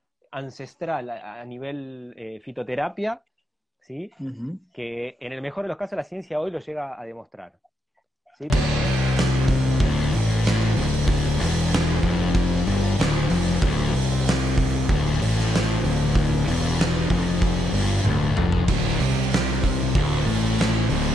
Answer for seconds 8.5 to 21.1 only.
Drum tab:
CC |x---------------|----------------|----------------|----------------|
HH |--o-o-o-o-o-o-o-|o-o-o-o-o-o-o-o-|o-o-o-o-o-o-o-o-|o-o-o-o-o-o-----|
SD |----o-------o---|----o-------o---|----o------oo---|----o-----------|
T1 |----------------|----------------|----------------|------------o---|
T2 |----------------|----------------|----------------|--------------o-|
FT |----------------|----------------|----------------|---------------o|
BD |o-----o-o-------|o-----o-o-------|o-----o-o-------|o-----o-o-------|

CC |x---------------|
HH |o-o-o-o-o-o-o-o-|
SD |----o-------o---|
T1 |----------------|
T2 |----------------|
FT |----------------|
BD |o-----o-o-------|